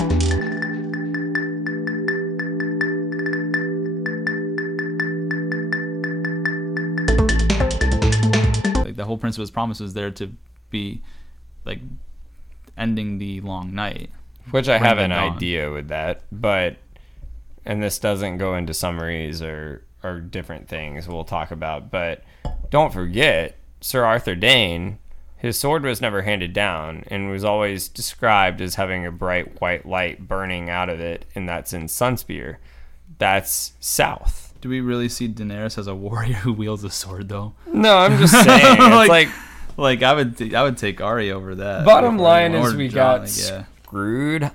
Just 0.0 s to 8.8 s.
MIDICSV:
0, 0, Header, 1, 6, 480
1, 0, Start_track
1, 0, Tempo, 416667
1, 479, Time_signature, 4, 2, 24, 8
1, 10180, End_track
2, 0, Start_track
2, 0, Title_t, "Synth texture"
2, 0, Program_c, 0, 99
2, 0, Note_on_c, 0, 67, 90
2, 0, Note_on_c, 0, 79, 83
2, 489, Note_off_c, 0, 67, 0
2, 489, Note_off_c, 0, 79, 0
2, 8158, Note_on_c, 0, 81, 86
2, 8159, Note_on_c, 0, 69, 87
2, 10180, Note_off_c, 0, 69, 0
2, 10180, Note_off_c, 0, 81, 0
2, 10180, End_track
3, 0, Start_track
3, 0, Title_t, "Ambient pad"
3, 0, Program_c, 1, 92
3, 0, Note_on_c, 1, 52, 83
3, 0, Note_on_c, 1, 57, 72
3, 0, Note_on_c, 1, 62, 79
3, 0, Note_on_c, 1, 67, 71
3, 0, Note_on_c, 1, 71, 81
3, 8156, Note_off_c, 1, 67, 0
3, 8156, Note_off_c, 1, 71, 0
3, 8157, Note_off_c, 1, 57, 0
3, 8157, Note_off_c, 1, 62, 0
3, 8159, Note_off_c, 1, 52, 0
3, 10180, End_track
4, 0, Start_track
4, 0, Title_t, "Synth arpeggio sound"
4, 0, Program_c, 2, 84
4, 8159, Note_on_c, 2, 57, 88
4, 8252, Note_off_c, 2, 57, 0
4, 8278, Note_on_c, 2, 57, 108
4, 8372, Note_off_c, 2, 57, 0
4, 8639, Note_on_c, 2, 55, 88
4, 8732, Note_off_c, 2, 55, 0
4, 8759, Note_on_c, 2, 60, 111
4, 8815, Note_off_c, 2, 60, 0
4, 9120, Note_on_c, 2, 45, 76
4, 9213, Note_off_c, 2, 45, 0
4, 9240, Note_on_c, 2, 69, 78
4, 9332, Note_off_c, 2, 69, 0
4, 9480, Note_on_c, 2, 57, 78
4, 9573, Note_off_c, 2, 57, 0
4, 9598, Note_on_c, 2, 57, 100
4, 9692, Note_off_c, 2, 57, 0
4, 9958, Note_on_c, 2, 55, 78
4, 10052, Note_off_c, 2, 55, 0
4, 10078, Note_on_c, 2, 60, 107
4, 10134, Note_off_c, 2, 60, 0
4, 10180, End_track
5, 0, Start_track
5, 0, Title_t, "Acid bass"
5, 0, Program_c, 3, 38
5, 119, Note_on_c, 3, 40, 93
5, 434, Note_off_c, 3, 40, 0
5, 8160, Note_on_c, 3, 33, 87
5, 8342, Note_off_c, 3, 33, 0
5, 8399, Note_on_c, 3, 33, 113
5, 8953, Note_off_c, 3, 33, 0
5, 9000, Note_on_c, 3, 36, 93
5, 9183, Note_off_c, 3, 36, 0
5, 9238, Note_on_c, 3, 45, 98
5, 9913, Note_off_c, 3, 45, 0
5, 10080, Note_on_c, 3, 33, 95
5, 10180, Note_off_c, 3, 33, 0
5, 10180, End_track
6, 0, Start_track
6, 0, Title_t, "Drums"
6, 116, Note_on_c, 9, 42, 26
6, 231, Note_off_c, 9, 42, 0
6, 236, Note_on_c, 9, 42, 90
6, 266, Note_off_c, 9, 42, 0
6, 266, Note_on_c, 9, 42, 71
6, 297, Note_off_c, 9, 42, 0
6, 297, Note_on_c, 9, 42, 61
6, 327, Note_off_c, 9, 42, 0
6, 327, Note_on_c, 9, 42, 49
6, 357, Note_off_c, 9, 42, 0
6, 357, Note_on_c, 9, 42, 54
6, 357, Note_on_c, 9, 76, 57
6, 472, Note_off_c, 9, 42, 0
6, 472, Note_off_c, 9, 76, 0
6, 477, Note_on_c, 9, 76, 47
6, 538, Note_off_c, 9, 76, 0
6, 538, Note_on_c, 9, 76, 40
6, 598, Note_off_c, 9, 76, 0
6, 598, Note_on_c, 9, 76, 31
6, 658, Note_off_c, 9, 76, 0
6, 658, Note_on_c, 9, 76, 26
6, 718, Note_off_c, 9, 76, 0
6, 718, Note_on_c, 9, 76, 78
6, 833, Note_off_c, 9, 76, 0
6, 1078, Note_on_c, 9, 76, 46
6, 1193, Note_off_c, 9, 76, 0
6, 1318, Note_on_c, 9, 76, 49
6, 1434, Note_off_c, 9, 76, 0
6, 1558, Note_on_c, 9, 76, 81
6, 1673, Note_off_c, 9, 76, 0
6, 1918, Note_on_c, 9, 76, 49
6, 2034, Note_off_c, 9, 76, 0
6, 2158, Note_on_c, 9, 76, 50
6, 2273, Note_off_c, 9, 76, 0
6, 2399, Note_on_c, 9, 76, 73
6, 2514, Note_off_c, 9, 76, 0
6, 2759, Note_on_c, 9, 76, 47
6, 2874, Note_off_c, 9, 76, 0
6, 2998, Note_on_c, 9, 76, 45
6, 3113, Note_off_c, 9, 76, 0
6, 3237, Note_on_c, 9, 76, 76
6, 3352, Note_off_c, 9, 76, 0
6, 3598, Note_on_c, 9, 76, 22
6, 3678, Note_off_c, 9, 76, 0
6, 3678, Note_on_c, 9, 76, 30
6, 3757, Note_off_c, 9, 76, 0
6, 3757, Note_on_c, 9, 76, 41
6, 3838, Note_off_c, 9, 76, 0
6, 3838, Note_on_c, 9, 76, 50
6, 3953, Note_off_c, 9, 76, 0
6, 4078, Note_on_c, 9, 76, 78
6, 4193, Note_off_c, 9, 76, 0
6, 4677, Note_on_c, 9, 76, 50
6, 4792, Note_off_c, 9, 76, 0
6, 4917, Note_on_c, 9, 76, 67
6, 5032, Note_off_c, 9, 76, 0
6, 5277, Note_on_c, 9, 76, 49
6, 5392, Note_off_c, 9, 76, 0
6, 5516, Note_on_c, 9, 76, 48
6, 5632, Note_off_c, 9, 76, 0
6, 5756, Note_on_c, 9, 76, 69
6, 5871, Note_off_c, 9, 76, 0
6, 6116, Note_on_c, 9, 76, 50
6, 6231, Note_off_c, 9, 76, 0
6, 6356, Note_on_c, 9, 76, 49
6, 6471, Note_off_c, 9, 76, 0
6, 6596, Note_on_c, 9, 76, 69
6, 6711, Note_off_c, 9, 76, 0
6, 6956, Note_on_c, 9, 76, 50
6, 7071, Note_off_c, 9, 76, 0
6, 7196, Note_on_c, 9, 76, 47
6, 7311, Note_off_c, 9, 76, 0
6, 7436, Note_on_c, 9, 76, 71
6, 7551, Note_off_c, 9, 76, 0
6, 7796, Note_on_c, 9, 76, 47
6, 7912, Note_off_c, 9, 76, 0
6, 8037, Note_on_c, 9, 76, 49
6, 8152, Note_off_c, 9, 76, 0
6, 8157, Note_on_c, 9, 42, 56
6, 8157, Note_on_c, 9, 76, 59
6, 8273, Note_off_c, 9, 42, 0
6, 8273, Note_off_c, 9, 76, 0
6, 8276, Note_on_c, 9, 42, 27
6, 8277, Note_on_c, 9, 36, 121
6, 8392, Note_off_c, 9, 36, 0
6, 8392, Note_off_c, 9, 42, 0
6, 8397, Note_on_c, 9, 42, 100
6, 8397, Note_on_c, 9, 76, 84
6, 8512, Note_off_c, 9, 42, 0
6, 8512, Note_off_c, 9, 76, 0
6, 8517, Note_on_c, 9, 42, 55
6, 8633, Note_off_c, 9, 42, 0
6, 8637, Note_on_c, 9, 38, 126
6, 8637, Note_on_c, 9, 42, 59
6, 8752, Note_off_c, 9, 38, 0
6, 8752, Note_off_c, 9, 42, 0
6, 8758, Note_on_c, 9, 36, 103
6, 8758, Note_on_c, 9, 42, 27
6, 8758, Note_on_c, 9, 76, 52
6, 8873, Note_off_c, 9, 36, 0
6, 8873, Note_off_c, 9, 42, 0
6, 8873, Note_off_c, 9, 76, 0
6, 8878, Note_on_c, 9, 42, 98
6, 8993, Note_off_c, 9, 42, 0
6, 8998, Note_on_c, 9, 42, 53
6, 8998, Note_on_c, 9, 76, 80
6, 9113, Note_off_c, 9, 42, 0
6, 9113, Note_off_c, 9, 76, 0
6, 9119, Note_on_c, 9, 42, 56
6, 9234, Note_off_c, 9, 42, 0
6, 9238, Note_on_c, 9, 36, 123
6, 9239, Note_on_c, 9, 38, 66
6, 9239, Note_on_c, 9, 42, 28
6, 9354, Note_off_c, 9, 36, 0
6, 9354, Note_off_c, 9, 38, 0
6, 9354, Note_off_c, 9, 42, 0
6, 9359, Note_on_c, 9, 42, 99
6, 9359, Note_on_c, 9, 76, 53
6, 9359, Note_on_c, 9, 82, 83
6, 9474, Note_off_c, 9, 42, 0
6, 9474, Note_off_c, 9, 76, 0
6, 9474, Note_off_c, 9, 82, 0
6, 9479, Note_on_c, 9, 42, 56
6, 9595, Note_off_c, 9, 42, 0
6, 9600, Note_on_c, 9, 38, 119
6, 9600, Note_on_c, 9, 42, 55
6, 9600, Note_on_c, 9, 76, 80
6, 9715, Note_off_c, 9, 38, 0
6, 9715, Note_off_c, 9, 42, 0
6, 9715, Note_off_c, 9, 76, 0
6, 9719, Note_on_c, 9, 36, 118
6, 9720, Note_on_c, 9, 42, 27
6, 9834, Note_off_c, 9, 36, 0
6, 9836, Note_off_c, 9, 42, 0
6, 9840, Note_on_c, 9, 42, 96
6, 9955, Note_off_c, 9, 42, 0
6, 9960, Note_on_c, 9, 42, 56
6, 9960, Note_on_c, 9, 76, 57
6, 10076, Note_off_c, 9, 42, 0
6, 10076, Note_off_c, 9, 76, 0
6, 10080, Note_on_c, 9, 42, 59
6, 10180, Note_off_c, 9, 42, 0
6, 10180, End_track
0, 0, End_of_file